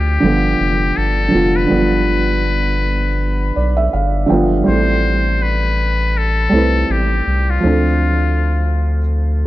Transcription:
Already playing: sub bass D2, felt piano D3 F3 A3 C4 F4, muted trumpet G4
0.20 sub bass G1, felt piano D3 F3 G3
0.26 felt piano B3 F4
0.60 sub bass F1
0.97 sub bass G1, muted trumpet A4
1.28 felt piano D3 F3 G3
1.34 sub bass F1, felt piano B3 F4
1.56 muted trumpet B4
1.66 felt piano D3 F3 G3
1.71 sub bass G1, felt piano B3 F4
3.56 sub bass B1, felt piano D5
3.77 felt piano E5
3.93 sub bass G1, felt piano F5
4.26 felt piano D3 F3 G3 G5
4.31 sub bass G1, felt piano B3 F4
4.64 sub bass A1, felt piano G3 A3 C4, muted trumpet C5
4.69 felt piano E4 A4
5.42 muted trumpet B4
6.17 muted trumpet A4
6.50 sub bass C2, felt piano G3 A3 C4
6.55 felt piano E4 B4
6.90 sub bass A1, muted trumpet G4
7.27 sub bass C2
7.50 muted trumpet F4
7.60 sub bass D2, felt piano F3 A3 C4
7.65 felt piano D4 A4

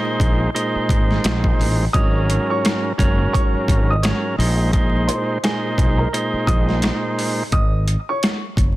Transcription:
Already playing: tonewheel organ A#2 G#3 D#4 C5
0.20 fretless electric bass A#1, kick, closed hi-hat
0.55 tonewheel organ A#2 G#3 D#4 C5, closed hi-hat
0.75 muted fretless electric bass stroke
0.89 fretless electric bass G#1, kick, closed hi-hat
1.11 snare
1.24 fretless electric bass A#1, cross-stick, snare, closed hi-hat
1.44 kick
1.59 fretless electric bass A1, open hi-hat
1.93 fretless electric bass G#1, tonewheel organ G#2 F#3 C#4 A#4, upright piano D#5 D#6, kick, closed hi-hat
2.30 closed hi-hat
2.50 upright piano C#5 C#6
2.65 cross-stick, snare, closed hi-hat
2.98 fretless electric bass F#1, tonewheel organ G#2 F#3 C#4 A#4, kick, closed hi-hat
3.33 upright piano C#5 C#6, kick, closed hi-hat
3.54 muted fretless electric bass stroke
3.68 fretless electric bass G#1, kick, closed hi-hat
3.90 upright piano D#5 D#6
4.03 tonewheel organ G#2 F#3 C#4 A#4, cross-stick, snare, closed hi-hat
4.38 fretless electric bass A#1, tonewheel organ A#2 G#3 D#4 C5, open hi-hat
4.73 tonewheel organ A#2 G#3 D#4 C5, kick, closed hi-hat
5.07 upright piano C5 C6, closed hi-hat
5.43 tonewheel organ A#2 G#3 D#4 C5, upright piano G#4 G#5, cross-stick, snare, closed hi-hat
5.78 fretless electric bass B1, kick, closed hi-hat
5.98 upright piano A#4 A#5
6.13 tonewheel organ A#2 G#3 D#4 C5, closed hi-hat
6.33 muted fretless electric bass stroke
6.47 fretless electric bass A#1, upright piano D#5 D#6, kick, closed hi-hat
6.69 snare
6.82 cross-stick, snare, closed hi-hat
7.19 open hi-hat
7.52 fretless electric bass G#1, upright piano D#5 D#6, kick, closed hi-hat
7.88 closed hi-hat
8.09 upright piano C#5 C#6
8.23 cross-stick, snare, closed hi-hat
8.57 fretless electric bass F#1, kick, closed hi-hat

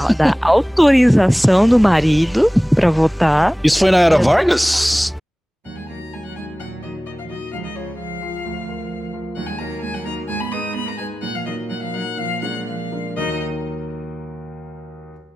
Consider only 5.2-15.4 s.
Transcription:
5.64 grand piano D#2, cello F#3, violin F#5
5.77 cello G#3, violin G#5
5.89 grand piano F#3 D#4 F#4, cello A#3, violin A#5
6.13 cello G#3, violin G#5
6.25 cello F#3, violin F#5
6.36 grand piano F#3 D#4 F#4, cello G#3, violin G#5
6.60 grand piano A#2, cello F#3, violin F#5
6.83 cello D#3, grand piano F#3 D#4 F#4, violin D#5
7.06 cello D#3, violin D#5
7.18 cello F3, violin F5
7.29 cello D#3, grand piano F#3 D#4 F#4, violin D#5
7.52 grand piano C#2, cello F3, violin F5
7.64 cello D#3, violin D#5
7.76 cello C#3, grand piano F3 F4 G#4, violin C#5
7.98 cello F3, violin F5
8.22 grand piano F3 F4 G#4
8.45 grand piano D2
8.68 grand piano F3 F4 A#4
9.13 grand piano F3 F4 A#4
9.36 grand piano D#2, cello F#3, violin F#5
9.47 cello G#3, violin G#5
9.59 grand piano F#3 D#4 A#4, cello A#3, violin A#5
9.82 cello G#3, violin G#5
9.94 cello F#3, violin F#5
10.05 grand piano F#3 D#4 A#4, cello A#3, violin A#5
10.28 grand piano G#2, cello G#3, violin G#5
10.40 cello B3, violin B5
10.52 grand piano G#3 D#4 B4, cello D#4, violin D#6
10.74 cello B3, violin B5
10.86 cello A#3, violin A#5
10.98 cello G#3, grand piano G#3 D#4 B4, violin G#5
11.22 grand piano A#2, cello F#3, violin F#5
11.34 cello F3, violin F5
11.46 cello D#3, grand piano F#3 D#4 A#4, violin D#5
11.69 cello F#3, violin F#5
11.82 cello F3, violin F5
11.93 grand piano F#3 D#4 A#4, cello F#3, violin F#5
12.17 grand piano A#2, cello F3, violin F5
12.42 cello F#3, grand piano G#3 D4 A#4, violin F#5
12.66 cello F3, violin F5
12.92 grand piano G#3 D4 A#4
13.16 grand piano D#2 D#3 F#3 D#4 A#4 D#5, cello D#4, violin D#5

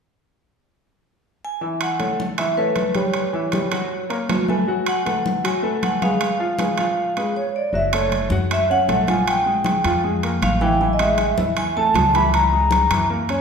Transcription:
1.45 vibraphone G#5
1.61 grand piano E3 E4 E5, high conga
1.81 vibraphone F#5, high conga, high timbale
1.99 grand piano A3 A4 C#5, high conga, high timbale
2.20 high conga
2.38 grand piano E3 E4 E5, vibraphone E5, high conga, high timbale
2.57 grand piano A3 A4 C#5, vibraphone B4, high conga
2.76 high conga, high timbale
2.95 grand piano G3 G4 B4, vibraphone C#5, high conga, high timbale
3.14 high conga, high timbale
3.33 grand piano E3 E4 E5, high conga
3.52 grand piano G3 G4 B4, high conga, high timbale
3.72 grand piano F#3 F#4 F#5, high conga, high timbale
3.92 high conga
4.10 grand piano A#3 A#4 C#5, high conga, high timbale
4.29 high conga, high timbale, low timbale
4.48 grand piano A3 A4 B4, vibraphone G#5, high conga
4.68 grand piano F#3 F#4 F#5, high conga
4.86 vibraphone F#5, high conga, high timbale
5.05 grand piano A3 A4 B4, high conga, high timbale
5.26 high conga
5.44 grand piano F#3 F#4 F#5, vibraphone G#5, high conga, high timbale
5.62 grand piano A3 A4 B4, high conga
5.83 vibraphone F#5, high conga, high timbale
6.02 grand piano G#3 G#4 B4, vibraphone F5, high conga, high timbale
6.21 high conga, high timbale
6.40 grand piano F3 F4 F5, high conga
6.59 grand piano G#3 G#4 B4, high conga, high timbale
6.78 grand piano F3 F4 F5, high conga, high timbale
6.97 high conga
7.17 grand piano G#3 G#4 B4, high conga, high timbale
7.36 flute C#5, vibraphone C#5
7.54 flute D5, vibraphone D5
7.73 upright bass F#1, grand piano F#3 F#4, flute E5, vibraphone E5, high conga
7.93 grand piano A3 A4, flute C#5, vibraphone C#5, high conga, high timbale
8.11 high conga, high timbale
8.30 upright bass F#2, grand piano F#4 F#5, high conga
8.50 flute E5, vibraphone E5, high conga, high timbale
8.70 grand piano C#4 C#5, flute F#5, vibraphone F#5, high conga
8.88 upright bass A#1, grand piano A3 A4, high conga, high timbale
9.08 grand piano F3 F4, vibraphone G#5, flute G#5, high conga, high timbale
9.27 vibraphone G5, flute G5, high conga, high timbale
9.46 grand piano G#3 G#4, high conga
9.64 high conga, high timbale
9.84 upright bass F2, grand piano F3 F4, high conga, high timbale
10.03 grand piano G#3 G#4, high conga
10.23 grand piano A#3 A#4, high conga, high timbale
10.42 upright bass A1, flute F5, vibraphone F5, high conga, high timbale
10.61 grand piano E3 E4, flute G5, vibraphone G5, high conga
10.80 grand piano E3 E4, flute G#5, vibraphone G#5, high conga
10.92 flute D#5, vibraphone D#5
10.99 grand piano G#3 G#4, flute E5, vibraphone E5, high conga, high timbale
11.18 high conga, high timbale
11.38 upright bass E2, grand piano E4 E5, high conga
11.56 flute G#5, vibraphone G#5, high conga, high timbale
11.75 grand piano A3 A4, flute A5, vibraphone A5, high conga
11.94 upright bass C#2, grand piano G#3 G#4, high conga, high timbale, low timbale
12.14 grand piano E3 E4, flute B5, vibraphone B5, high conga, high timbale
12.32 flute A#5, vibraphone A#5, high conga, high timbale
12.52 grand piano G#3 G#4, high conga
12.71 high conga, high timbale
12.90 upright bass F#2, grand piano E3 E4, high conga, high timbale
13.09 grand piano A#3 A#4, high conga
13.29 grand piano C#4 C#5, high conga, high timbale

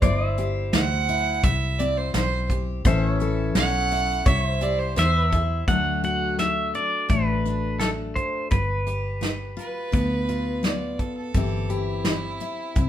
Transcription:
Already playing: fiddle D5
0.02 fingered electric bass G1, steel-string acoustic guitar G2 E4, pedal steel guitar C5 D5, kick, closed hi-hat
0.28 pedal steel guitar E5
0.38 steel-string acoustic guitar G4, closed hi-hat
0.73 fingered electric bass D2, steel-string acoustic guitar E3, fiddle F#5, snare, closed hi-hat
1.08 steel-string acoustic guitar E4, closed hi-hat
1.43 fingered electric bass C2, steel-string acoustic guitar G2, fiddle E5, kick, closed hi-hat
1.79 steel-string acoustic guitar C4, fiddle D5, closed hi-hat
1.97 fiddle C5
2.14 fingered electric bass B1, steel-string acoustic guitar E3, fiddle C5, snare, closed hi-hat
2.50 steel-string acoustic guitar G4, kick, closed hi-hat
2.85 fingered electric bass A1, steel-string acoustic guitar A2 E3 C#4 E4 A4, pedal steel guitar C5 E5, kick, closed hi-hat
3.07 pedal steel guitar C#5
3.20 steel-string acoustic guitar A4, closed hi-hat
3.55 fingered electric bass B1, steel-string acoustic guitar E3, fiddle F#5, snare, closed hi-hat
3.91 steel-string acoustic guitar E4, closed hi-hat
4.26 fingered electric bass C2, steel-string acoustic guitar C3 E4, pedal steel guitar C#5 E5, fiddle E5, kick, closed hi-hat
4.46 pedal steel guitar C5
4.61 steel-string acoustic guitar G4, fiddle D5, closed hi-hat
4.79 fiddle C5
4.96 fingered electric bass E2, steel-string acoustic guitar E3, fiddle C5, pedal steel guitar E5, snare, closed hi-hat
5.32 steel-string acoustic guitar E4, kick, closed hi-hat
5.68 fingered electric bass D2, steel-string acoustic guitar D3 F#3 A3 D4 F#4, pedal steel guitar F#5, kick, closed hi-hat
6.03 steel-string acoustic guitar F#4, pedal steel guitar F#5, closed hi-hat
6.39 steel-string acoustic guitar F#3, pedal steel guitar E5, snare, closed hi-hat
6.74 steel-string acoustic guitar D4, pedal steel guitar D5, closed hi-hat
7.09 fingered electric bass A1, steel-string acoustic guitar A2 A3, pedal steel guitar B4, kick, closed hi-hat
7.45 steel-string acoustic guitar D4, closed hi-hat
7.80 steel-string acoustic guitar F#3 A3, pedal steel guitar A4, snare, closed hi-hat
8.16 pedal steel guitar C5, kick, closed hi-hat
8.51 fingered electric bass G1, steel-string acoustic guitar G2, pedal steel guitar B4, kick, closed hi-hat
8.87 steel-string acoustic guitar G4, closed hi-hat
9.21 steel-string acoustic guitar G3, snare, closed hi-hat
9.57 steel-string acoustic guitar F4, fiddle B4, closed hi-hat
9.92 fingered electric bass D2, steel-string acoustic guitar D3 B3, kick, closed hi-hat
10.29 steel-string acoustic guitar F4, closed hi-hat
10.63 steel-string acoustic guitar G3 B3, fiddle D5, snare, closed hi-hat
10.99 fiddle A4, kick, closed hi-hat
11.17 fiddle A4
11.34 fingered electric bass G1, steel-string acoustic guitar G2 E3 C4 E4 G4, kick, closed hi-hat
11.69 fiddle E4, steel-string acoustic guitar G4, closed hi-hat
12.05 steel-string acoustic guitar E3, snare, closed hi-hat
12.40 steel-string acoustic guitar E4, closed hi-hat
12.76 fingered electric bass C2, steel-string acoustic guitar G2 C4, kick, closed hi-hat

